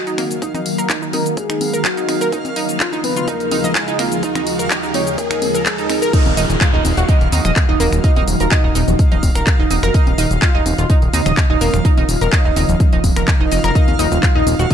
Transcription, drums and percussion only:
0.07 closed hi-hat, shaker
0.18 finger snap, open hi-hat, high conga
0.31 closed hi-hat, shaker
0.42 kick, closed hi-hat, shaker
0.55 closed hi-hat, high conga, low conga, shaker
0.66 open hi-hat
0.78 closed hi-hat, shaker
0.90 kick, clap, closed hi-hat, shaker
1.02 shaker
1.13 open hi-hat, high conga
1.26 closed hi-hat, shaker
1.37 kick, closed hi-hat, shaker
1.50 finger snap, closed hi-hat, shaker
1.61 open hi-hat, high conga
1.74 closed hi-hat, shaker
1.85 kick, clap, closed hi-hat, shaker
1.97 closed hi-hat, shaker
2.09 finger snap, open hi-hat, high conga
2.21 closed hi-hat, shaker
2.32 kick, closed hi-hat, shaker
2.45 closed hi-hat, high conga, shaker
2.56 open hi-hat
2.69 closed hi-hat, shaker
2.80 kick, clap, closed hi-hat, shaker
2.93 shaker
3.04 open hi-hat, high conga
3.16 closed hi-hat, shaker
3.28 kick, closed hi-hat, shaker
3.40 closed hi-hat, shaker
3.51 open hi-hat, high conga
3.64 closed hi-hat, low conga, shaker
3.75 kick, clap, closed hi-hat, shaker
3.88 closed hi-hat, shaker
3.99 finger snap, open hi-hat, high conga
4.12 closed hi-hat, shaker
4.23 kick, closed hi-hat, shaker
4.35 finger snap, closed hi-hat, high conga, low conga, shaker
4.47 open hi-hat
4.59 closed hi-hat, shaker
4.70 kick, clap, closed hi-hat, shaker
4.83 shaker
4.94 open hi-hat, high conga
5.07 closed hi-hat, shaker
5.18 kick, closed hi-hat, shaker
5.31 finger snap, closed hi-hat, shaker
5.42 open hi-hat, high conga
5.55 closed hi-hat, shaker
5.66 kick, clap, closed hi-hat, shaker
5.78 closed hi-hat, shaker
5.90 finger snap, open hi-hat, high conga
6.02 closed hi-hat, shaker
6.13 kick, closed hi-hat, crash, shaker
6.26 closed hi-hat, high conga
6.37 open hi-hat, shaker
6.50 closed hi-hat, shaker
6.61 kick, clap, closed hi-hat, shaker
6.85 open hi-hat, high conga, shaker
6.97 closed hi-hat, shaker
7.09 kick, closed hi-hat, shaker
7.21 closed hi-hat
7.32 open hi-hat, high conga, shaker
7.45 finger snap, closed hi-hat, low conga, shaker
7.56 kick, clap, closed hi-hat, shaker
7.80 open hi-hat, high conga, shaker
7.93 finger snap, closed hi-hat, shaker
8.04 kick, closed hi-hat, shaker
8.16 closed hi-hat, high conga
8.28 open hi-hat, shaker
8.40 closed hi-hat, shaker
8.51 kick, clap, closed hi-hat, shaker
8.75 open hi-hat, high conga, shaker
8.88 closed hi-hat, low conga, shaker
8.99 kick, closed hi-hat, shaker
9.12 closed hi-hat, low conga
9.23 kick, open hi-hat, high conga, shaker
9.35 finger snap, closed hi-hat, shaker
9.47 kick, clap, closed hi-hat, shaker
9.71 open hi-hat, high conga, shaker
9.83 finger snap, closed hi-hat, shaker
9.94 kick, closed hi-hat, shaker
10.07 closed hi-hat, high conga
10.18 open hi-hat, shaker
10.31 closed hi-hat, shaker
10.42 kick, clap, closed hi-hat, shaker
10.66 open hi-hat, high conga, shaker
10.78 closed hi-hat, shaker
10.90 kick, closed hi-hat, shaker
11.02 closed hi-hat
11.13 open hi-hat, high conga, shaker
11.26 finger snap, closed hi-hat, low conga, shaker
11.37 kick, clap, closed hi-hat, shaker
11.61 open hi-hat, high conga, shaker
11.74 finger snap, closed hi-hat, shaker
11.85 kick, closed hi-hat, shaker
11.97 closed hi-hat, high conga
12.09 open hi-hat, shaker
12.21 closed hi-hat, shaker
12.33 kick, clap, closed hi-hat, shaker
12.56 open hi-hat, high conga, shaker
12.69 closed hi-hat, low conga, shaker
12.80 kick, closed hi-hat, shaker
12.93 closed hi-hat, low conga
13.04 kick, open hi-hat, high conga, shaker
13.16 finger snap, closed hi-hat, shaker
13.28 kick, clap, closed hi-hat, shaker
13.52 open hi-hat, high conga, shaker
13.64 finger snap, closed hi-hat, shaker
13.75 kick, closed hi-hat, shaker
13.88 closed hi-hat, high conga
13.99 open hi-hat, shaker
14.12 closed hi-hat, shaker
14.23 kick, clap, closed hi-hat, shaker
14.47 open hi-hat, high conga, shaker
14.59 closed hi-hat, shaker
14.71 kick, closed hi-hat

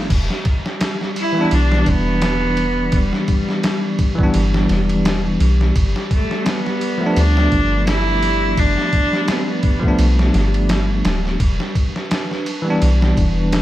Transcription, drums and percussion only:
0.10 kick, crash, ride
0.30 snare
0.45 kick, ride
0.66 snare
0.81 snare, ride
1.01 snare
1.16 ride
1.51 ride
1.72 snare
1.86 kick, ride
2.22 snare, ride
2.57 ride
2.92 kick, ride
3.13 snare
3.28 kick, ride
3.49 snare
3.63 snare, ride
3.99 kick, ride
4.19 kick
4.34 ride
4.54 snare
4.69 snare, ride
4.89 ride
5.05 snare, ride
5.40 ride
5.61 snare
5.76 kick, ride
5.96 snare
6.11 kick, ride
6.31 snare
6.46 snare, ride
6.67 snare
6.81 ride
7.16 ride
7.37 snare
7.52 kick, ride
7.87 snare, ride
8.22 ride
8.57 kick, ride
8.78 snare
8.93 kick, ride
9.13 snare
9.28 snare, ride
9.63 kick, ride
9.83 kick
9.99 ride
10.19 snare
10.34 snare, ride
10.54 ride
10.69 snare, ride
11.05 snare, ride
11.26 snare
11.40 kick, ride
11.60 snare
11.75 kick, ride
11.96 snare
12.11 snare, ride
12.31 snare
12.46 ride
12.82 ride
13.02 snare
13.17 kick, ride
13.52 snare, ride

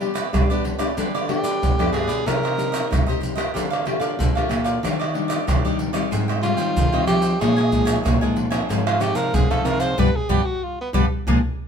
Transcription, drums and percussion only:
0.00 pandeiro
0.15 pandeiro, tamborim, maracas
0.34 pandeiro, tamborim, maracas, surdo
0.51 pandeiro, maracas
0.65 pandeiro
0.79 pandeiro, tamborim, maracas
0.98 pandeiro, maracas, surdo
1.15 pandeiro, tamborim, maracas
1.29 pandeiro, tamborim
1.44 pandeiro, maracas
1.63 pandeiro, maracas, surdo
1.80 pandeiro, tamborim, maracas
1.94 pandeiro, tamborim
2.09 pandeiro, maracas
2.28 pandeiro, tamborim, maracas, surdo
2.45 pandeiro, tamborim, maracas
2.59 pandeiro, maracas
2.74 pandeiro, tamborim, maracas
2.93 pandeiro, tamborim, maracas, surdo
3.10 pandeiro, maracas
3.23 pandeiro, maracas
3.38 pandeiro, tamborim, maracas
3.56 pandeiro, maracas, surdo
3.73 pandeiro, tamborim, maracas
3.87 pandeiro, tamborim
4.01 pandeiro, maracas
4.20 pandeiro, maracas, surdo
4.37 pandeiro, tamborim, maracas
4.51 pandeiro, tamborim, maracas
4.66 pandeiro, maracas
4.85 pandeiro, tamborim, maracas, surdo
5.01 pandeiro, tamborim, maracas
5.15 pandeiro
5.30 pandeiro, tamborim, maracas
5.48 pandeiro, tamborim, maracas, surdo
5.65 pandeiro, maracas
5.79 pandeiro
5.94 pandeiro, tamborim, maracas
6.12 pandeiro, maracas, surdo
6.29 pandeiro, tamborim, maracas
6.43 pandeiro, tamborim, maracas
6.58 pandeiro, maracas
6.77 pandeiro, maracas, surdo
6.94 pandeiro, tamborim, maracas
7.08 pandeiro, tamborim, maracas
7.22 pandeiro, maracas
7.41 pandeiro, tamborim, maracas, surdo
7.58 pandeiro, tamborim, maracas
7.72 pandeiro, maracas, surdo
7.87 pandeiro, tamborim, maracas
8.06 pandeiro, tamborim, maracas, surdo
8.23 pandeiro, maracas
8.37 pandeiro
8.52 pandeiro, tamborim, maracas
8.70 pandeiro, maracas, surdo
8.87 pandeiro, tamborim, maracas
9.01 pandeiro, tamborim, maracas
9.15 pandeiro, maracas
9.34 pandeiro, maracas, surdo
9.51 pandeiro, tamborim, maracas
9.65 pandeiro, tamborim, maracas
9.80 pandeiro, maracas
9.98 surdo
10.30 surdo
10.94 surdo
11.28 surdo

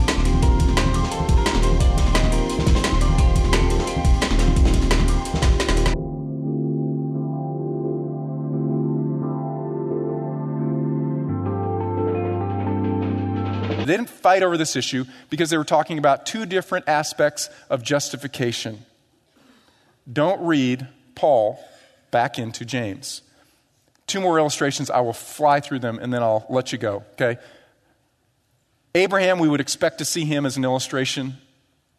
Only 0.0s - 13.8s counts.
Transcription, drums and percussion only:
0.08 snare, closed hi-hat
0.17 snare
0.25 closed hi-hat, ride bell
0.34 high conga
0.42 kick, closed hi-hat
0.60 kick, closed hi-hat, ride bell, high conga
0.68 snare
0.77 snare, closed hi-hat
0.86 high conga
0.94 closed hi-hat, ride bell
1.03 snare
1.12 closed hi-hat
1.20 high conga
1.29 kick, closed hi-hat, ride bell
1.46 snare, closed hi-hat
1.54 snare
1.62 closed hi-hat, ride bell
1.72 high conga
1.80 kick, closed hi-hat
1.97 kick, snare, closed hi-hat, open hi-hat, ride bell, high conga
2.06 snare
2.15 snare, closed hi-hat
2.23 snare, high conga
2.32 closed hi-hat, open hi-hat, ride bell
2.50 closed hi-hat
2.58 snare, high conga
2.66 kick, snare, closed hi-hat, ride bell
2.75 snare, closed hi-hat
2.84 snare, closed hi-hat
2.92 snare
3.01 closed hi-hat, ride bell
3.09 high conga
3.18 kick, closed hi-hat
3.35 kick, closed hi-hat, ride bell, high conga
3.45 snare
3.52 snare, closed hi-hat
3.61 high conga
3.70 closed hi-hat, ride bell
3.78 snare
3.87 closed hi-hat
3.97 high conga
4.05 kick, closed hi-hat, ride bell
4.13 closed hi-hat
4.21 snare, closed hi-hat
4.31 snare
4.39 snare, closed hi-hat, ride bell
4.48 high conga
4.56 kick, closed hi-hat
4.65 snare, closed hi-hat
4.74 kick, snare, closed hi-hat, ride bell, high conga
4.82 snare, closed hi-hat
4.91 snare, closed hi-hat
5.00 snare, high conga
5.08 closed hi-hat, open hi-hat, ride bell
5.25 closed hi-hat
5.34 snare, high conga
5.42 kick, snare, closed hi-hat, ride bell
5.60 snare, closed hi-hat
5.68 snare
5.77 closed hi-hat, ride bell
5.86 snare, high conga
5.94 crash
11.45 closed hi-hat
11.63 closed hi-hat
11.80 closed hi-hat
11.97 closed hi-hat
12.06 snare
12.14 closed hi-hat
12.24 snare
12.32 closed hi-hat
12.50 closed hi-hat
12.58 snare
12.67 closed hi-hat
12.84 closed hi-hat
13.01 snare, open hi-hat
13.18 closed hi-hat
13.36 closed hi-hat
13.44 snare
13.53 closed hi-hat
13.62 snare
13.70 snare, closed hi-hat
13.79 snare, closed hi-hat

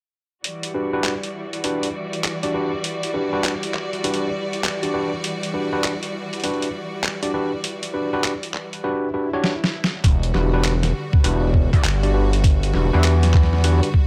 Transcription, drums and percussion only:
0.44 closed hi-hat
0.63 closed hi-hat
1.04 clap, closed hi-hat
1.23 closed hi-hat
1.53 closed hi-hat
1.64 closed hi-hat
1.83 closed hi-hat
2.13 closed hi-hat
2.24 clap, closed hi-hat
2.43 closed hi-hat
2.84 closed hi-hat
3.03 closed hi-hat
3.44 clap, closed hi-hat
3.63 closed hi-hat
3.74 clap
3.93 closed hi-hat
4.04 closed hi-hat
4.14 closed hi-hat
4.53 closed hi-hat
4.64 clap, closed hi-hat
4.83 closed hi-hat
5.24 closed hi-hat
5.43 closed hi-hat
5.84 clap, closed hi-hat
6.03 closed hi-hat
6.33 closed hi-hat
6.40 closed hi-hat
6.44 closed hi-hat
6.50 closed hi-hat
6.62 closed hi-hat
7.04 clap, closed hi-hat
7.23 closed hi-hat
7.64 closed hi-hat
7.83 closed hi-hat
8.24 clap, closed hi-hat
8.43 closed hi-hat
8.54 clap
8.73 closed hi-hat
9.44 snare
9.64 snare
9.84 snare
10.04 kick, closed hi-hat
10.23 closed hi-hat
10.34 snare
10.64 clap, closed hi-hat
10.83 snare, closed hi-hat
11.13 kick
11.24 closed hi-hat
11.54 kick
11.73 kick, closed hi-hat
11.84 clap, closed hi-hat
12.03 closed hi-hat
12.33 closed hi-hat
12.44 kick, closed hi-hat
12.63 closed hi-hat
12.74 snare
13.04 clap, closed hi-hat
13.23 snare, closed hi-hat
13.34 kick, clap, snare
13.43 snare
13.53 snare
13.58 snare
13.64 closed hi-hat
13.83 closed hi-hat
13.94 kick

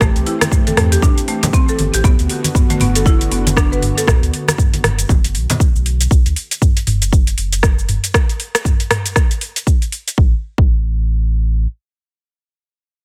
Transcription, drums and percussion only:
0.01 kick, cross-stick, low conga, shaker
0.16 closed hi-hat, shaker
0.26 open hi-hat
0.41 cross-stick, closed hi-hat, high conga, shaker
0.52 kick, mid tom, shaker
0.67 closed hi-hat, high conga, shaker
0.77 cross-stick, mid tom, open hi-hat
0.92 closed hi-hat, shaker
1.02 kick, high conga, low conga, shaker
1.18 closed hi-hat, shaker
1.28 open hi-hat
1.43 closed hi-hat, high conga, low conga, shaker
1.53 kick, shaker
1.69 shaker
1.79 open hi-hat, high conga
1.94 closed hi-hat, shaker
2.04 kick, low conga, shaker
2.19 closed hi-hat, shaker
2.29 open hi-hat
2.44 closed hi-hat, high conga, shaker
2.55 kick, mid tom, shaker
2.70 closed hi-hat, high conga, shaker
2.80 mid tom, open hi-hat, high conga
2.95 closed hi-hat, shaker
3.06 kick, shaker
3.21 closed hi-hat, shaker
3.32 open hi-hat
3.47 closed hi-hat, high conga, shaker
3.57 kick, cross-stick, shaker
3.73 shaker
3.82 mid tom, open hi-hat
3.98 closed hi-hat, shaker
4.08 kick, cross-stick, low conga, shaker
4.23 closed hi-hat, shaker
4.34 open hi-hat
4.48 cross-stick, closed hi-hat, high conga, shaker
4.58 kick, mid tom, shaker
4.74 closed hi-hat, high conga, shaker
4.84 cross-stick, mid tom, open hi-hat, high conga
4.99 closed hi-hat, shaker
5.09 kick, high conga, low conga, shaker
5.24 closed hi-hat, shaker
5.35 open hi-hat
5.50 closed hi-hat, high conga, low conga, shaker
5.60 kick, shaker
5.76 shaker
5.86 open hi-hat
6.01 closed hi-hat, shaker
6.11 kick, shaker
6.26 closed hi-hat, shaker
6.36 open hi-hat
6.51 closed hi-hat, shaker
6.62 kick, mid tom, shaker
6.77 closed hi-hat, shaker
6.87 mid tom, open hi-hat
7.02 closed hi-hat, shaker
7.13 kick, shaker
7.27 closed hi-hat, shaker
7.38 open hi-hat
7.53 closed hi-hat, shaker
7.63 kick, cross-stick, shaker
7.79 shaker
7.89 mid tom, open hi-hat
8.04 closed hi-hat, shaker
8.14 kick, cross-stick, shaker
8.29 closed hi-hat, shaker
8.40 open hi-hat
8.55 cross-stick, closed hi-hat, shaker
8.65 kick, mid tom, shaker
8.80 closed hi-hat, shaker
8.91 cross-stick, mid tom, open hi-hat
9.06 closed hi-hat, shaker
9.16 kick, cross-stick, shaker
9.31 closed hi-hat, shaker
9.41 open hi-hat
9.56 closed hi-hat, shaker
9.67 kick, shaker
9.82 closed hi-hat, shaker
9.92 open hi-hat
10.08 closed hi-hat, shaker
10.18 kick
10.58 kick

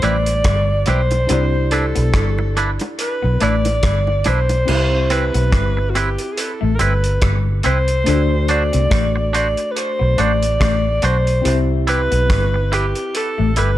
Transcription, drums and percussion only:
0.02 closed hi-hat
0.26 closed hi-hat
0.44 kick, cross-stick, closed hi-hat
0.86 closed hi-hat, high bongo, low bongo
1.11 closed hi-hat, high bongo
1.29 closed hi-hat, high bongo
1.71 closed hi-hat
1.96 closed hi-hat
2.14 kick, cross-stick, closed hi-hat
2.38 high bongo
2.57 closed hi-hat
2.79 closed hi-hat, high bongo
2.99 closed hi-hat
3.40 closed hi-hat
3.65 closed hi-hat, high bongo
3.83 kick, cross-stick, closed hi-hat
4.07 high bongo
4.24 closed hi-hat, high bongo, low bongo
4.49 closed hi-hat, high bongo
4.68 crash
5.10 closed hi-hat
5.34 closed hi-hat
5.53 kick, cross-stick, closed hi-hat
5.95 closed hi-hat
6.18 closed hi-hat
6.38 closed hi-hat
6.79 closed hi-hat
7.04 closed hi-hat
7.22 kick, cross-stick, closed hi-hat
7.63 closed hi-hat
7.88 closed hi-hat
8.06 closed hi-hat
8.48 closed hi-hat
8.73 closed hi-hat
8.91 kick, cross-stick, closed hi-hat
9.34 closed hi-hat
9.57 closed hi-hat
9.76 closed hi-hat
10.18 closed hi-hat
10.43 closed hi-hat
10.61 kick, cross-stick, closed hi-hat
11.02 closed hi-hat
11.27 closed hi-hat
11.45 closed hi-hat
11.87 closed hi-hat
12.12 closed hi-hat
12.30 kick, cross-stick, closed hi-hat
12.73 closed hi-hat
12.95 closed hi-hat
13.15 closed hi-hat
13.56 closed hi-hat

